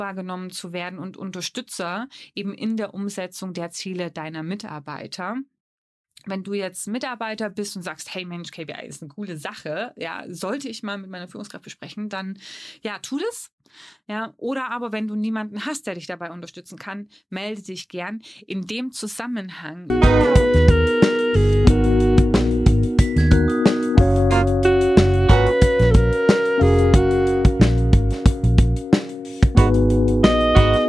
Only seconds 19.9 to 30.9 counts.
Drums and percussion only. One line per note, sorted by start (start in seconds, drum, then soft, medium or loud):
20.03 kick medium
20.03 closed hi-hat medium
20.21 snare soft
20.21 closed hi-hat soft
20.35 kick medium
20.35 closed hi-hat loud
20.54 snare soft
20.54 closed hi-hat medium
20.68 kick medium
20.68 closed hi-hat medium
20.87 closed hi-hat medium
21.02 snare loud
21.19 closed hi-hat medium
21.34 open hi-hat medium
21.53 closed hi-hat medium
21.67 kick loud
21.67 closed hi-hat medium
21.84 closed hi-hat soft
22.00 closed hi-hat medium
22.18 kick medium
22.18 closed hi-hat medium
22.34 snare loud
22.51 closed hi-hat soft
22.66 kick medium
22.66 closed hi-hat medium
22.83 closed hi-hat soft
22.99 kick medium
22.99 closed hi-hat loud
23.17 snare soft
23.17 closed hi-hat medium
23.31 kick medium
23.31 closed hi-hat medium
23.50 closed hi-hat medium
23.66 snare loud
23.83 closed hi-hat medium
23.98 kick loud
23.98 open hi-hat medium
24.16 closed hi-hat medium
24.31 closed hi-hat medium
24.47 closed hi-hat soft
24.63 closed hi-hat medium
24.81 closed hi-hat medium
24.97 snare loud
25.14 closed hi-hat soft
25.29 kick medium
25.29 closed hi-hat medium
25.47 closed hi-hat medium
25.62 kick medium
25.62 closed hi-hat loud
25.79 snare soft
25.79 closed hi-hat medium
25.94 kick medium
25.94 closed hi-hat medium
26.13 closed hi-hat medium
26.29 snare loud
26.45 closed hi-hat soft
26.61 open hi-hat medium
26.79 closed hi-hat medium
26.94 kick loud
26.94 closed hi-hat medium
27.11 closed hi-hat medium
27.27 closed hi-hat medium
27.45 kick medium
27.45 closed hi-hat medium
27.61 snare loud
27.78 closed hi-hat soft
27.93 kick medium
27.93 closed hi-hat medium
28.11 snare soft
28.11 closed hi-hat medium
28.26 kick medium
28.26 closed hi-hat loud
28.44 closed hi-hat medium
28.58 kick medium
28.58 closed hi-hat medium
28.76 closed hi-hat medium
28.93 snare loud
29.09 closed hi-hat soft
29.25 open hi-hat medium
29.43 kick medium
29.43 closed hi-hat medium
29.57 kick loud
29.57 closed hi-hat medium
29.74 closed hi-hat soft
29.90 closed hi-hat medium
30.08 closed hi-hat medium
30.24 snare loud
30.41 closed hi-hat soft
30.56 kick medium
30.56 closed hi-hat medium
30.74 snare soft
30.74 closed hi-hat soft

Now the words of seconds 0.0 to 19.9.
wahrgenommen wahrgenommen zu werden und Unterstützer eben in der Umsetzung der Ziele deiner Mitarbeiter wenn du jetzt Mitarbeiter bist und sagst, hey Mensch, KPI ist eine coole Sache, ja, sollte ich mal mit meiner Führungskraft besprechen, dann ja, tu das. Ja, oder aber wenn du niemanden hast, der dich dabei unterstützen kann, melde dich gern. In dem Zusammenhang